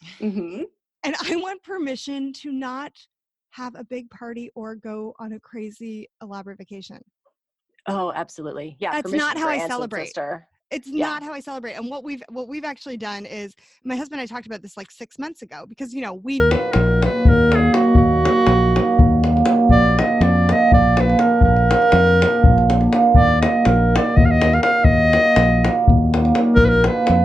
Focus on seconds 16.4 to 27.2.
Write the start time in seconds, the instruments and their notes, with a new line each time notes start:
Already playing: fingered electric bass D#2, clarinet A#4
16.51 hammered dulcimer A#2 D#3 F#3 A#3, clarinet B4, davul high
16.72 fingered electric bass A#1, clarinet A#4, davul high
17.02 hammered dulcimer A#2 D#3 F#3 A#3, clarinet B4, davul high
17.25 fingered electric bass D#2, clarinet A#4, davul low
17.51 hammered dulcimer A#2 D#3 F#3 A#3, davul high
17.55 clarinet G#4
17.74 hammered dulcimer A#2 D#3 F#3 A#3, clarinet F#4, davul high
17.95 fingered electric bass D#2, clarinet F#4, davul low
18.24 hammered dulcimer A#2 D#3 F#3 A#3, davul high
18.47 fingered electric bass A#1, davul high
18.76 hammered dulcimer A#2 D#3 F#3 A#3, davul high
18.99 fingered electric bass D#2, davul low
19.24 hammered dulcimer A#2 D#3, davul high
19.28 hammered dulcimer F#3 A#3
19.37 davul high
19.46 hammered dulcimer A#2 D#3, davul high
19.50 hammered dulcimer F#3 A#3
19.69 fingered electric bass A#1, clarinet D5, davul low
19.97 hammered dulcimer A#2 D3 F3 A#3, clarinet D#5, davul high
20.21 fingered electric bass F2, clarinet D5, davul high
20.49 hammered dulcimer A#2 D3 F3 A#3, clarinet D#5, davul high
20.72 fingered electric bass A#1, clarinet D5, davul low
20.97 hammered dulcimer A#2 D3 F3 A#3, clarinet B4, davul high
21.10 davul high
21.19 hammered dulcimer A#2 D3 F3 A#3, clarinet A#4, davul high
21.41 fingered electric bass A#1, clarinet A#4, davul low
21.57 davul high
21.69 hammered dulcimer A#2 D3 F3 A#3, davul high
21.82 davul high
21.92 fingered electric bass F2, davul high
22.07 davul high
22.22 hammered dulcimer A#2 D3 F3 A#3, davul high
22.44 fingered electric bass A#1, davul low
22.58 davul high
22.70 hammered dulcimer A#2 D3 F3 A#3, davul high
22.81 davul high
22.93 hammered dulcimer A#2 D3 F3 A#3, davul high
23.14 fingered electric bass D#2, clarinet D5, davul low
23.41 hammered dulcimer A#2 D#3 F#3 A#3, clarinet D#5, davul high
23.65 fingered electric bass A#1, clarinet A#4, davul high
23.94 hammered dulcimer A#2 D#3 F#3 A#3, clarinet D5, davul high
24.17 fingered electric bass D#2, clarinet D#5, davul low
24.26 clarinet F5
24.31 clarinet D#5
24.41 hammered dulcimer A#2 D#3 F#3 A#3, davul high
24.53 clarinet F5, davul high
24.63 hammered dulcimer A#2 D#3 F#3 A#3, clarinet F5, davul high
24.84 fingered electric bass D#2, clarinet D#5, davul low
25.13 hammered dulcimer A#2 D#3 F#3 A#3, davul high
25.36 fingered electric bass A#1, davul high
25.64 hammered dulcimer A#2 D#3 F#3 A#3, davul high
25.88 fingered electric bass D#2, davul low
26.14 hammered dulcimer A#2 D#3 F#3 A#3, davul high
26.25 davul high
26.35 hammered dulcimer A#2 D#3 F#3 A#3, davul high
26.56 fingered electric bass A#1, clarinet A#4, davul low
26.65 clarinet A#4 B4
26.84 hammered dulcimer A#2 D3 F3 A#3, clarinet B4, davul high
27.07 fingered electric bass F2, davul high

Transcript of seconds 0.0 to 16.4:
Mhm. And I want permission to not have a big party or go on a crazy elaborate vacation. Oh, absolutely. Yeah. That's not how I celebrate. Sister. It's Yeah. not how I celebrate. And what we've what we've actually done is my husband and I talked about this like six months ago because you know we